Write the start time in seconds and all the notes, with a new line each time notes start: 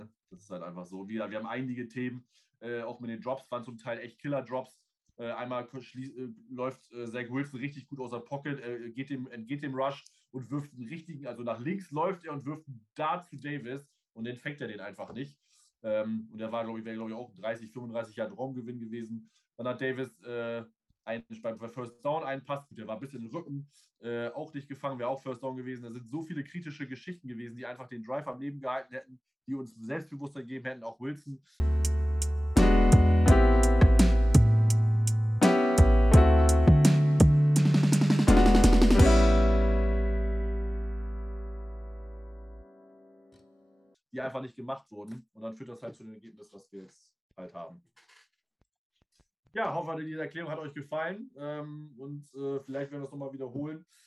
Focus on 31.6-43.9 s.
Already playing: D2 A3 C4 E4 F#4
31.85 closed hi-hat
32.22 closed hi-hat
32.56 E1 G3 B3 D4 F#4, snare, closed hi-hat
32.62 G#3
32.92 E2, kick, closed hi-hat
33.26 A1 B3 C4 E4, kick, closed hi-hat
33.31 G4
33.63 closed hi-hat
33.81 A1, kick, cross-stick
33.99 snare, closed hi-hat
34.34 A2, kick, closed hi-hat
34.70 closed hi-hat
35.07 closed hi-hat
35.41 B3 C#4 E4 G4, snare, closed hi-hat
35.78 A1, kick, closed hi-hat
36.12 D2 A3 C4 E4, kick, closed hi-hat
36.17 F#4
36.49 closed hi-hat
36.68 D3, kick
36.85 snare, closed hi-hat
37.20 D3, kick, closed hi-hat
37.56 snare, closed hi-hat
37.65 snare
37.74 snare
37.83 snare
37.92 snare, closed hi-hat
38.01 snare
38.10 snare
38.19 snare
38.27 E1 G#3 B3 D4 F4, snare, closed hi-hat
38.37 F#4, snare
38.46 snare
38.55 snare
38.64 E1, snare, closed hi-hat
38.73 snare
38.82 snare
38.91 snare
38.95 G3 B3
38.99 A1 C#4, kick, crash
39.06 E4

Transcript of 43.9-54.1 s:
die einfach nicht gemacht wurden. Und dann führt das halt zu dem Ergebnis, was wir jetzt halt haben. Ja, hoffe, diese Erklärung hat euch gefallen ähm, und äh, vielleicht werden wir es nochmal wiederholen.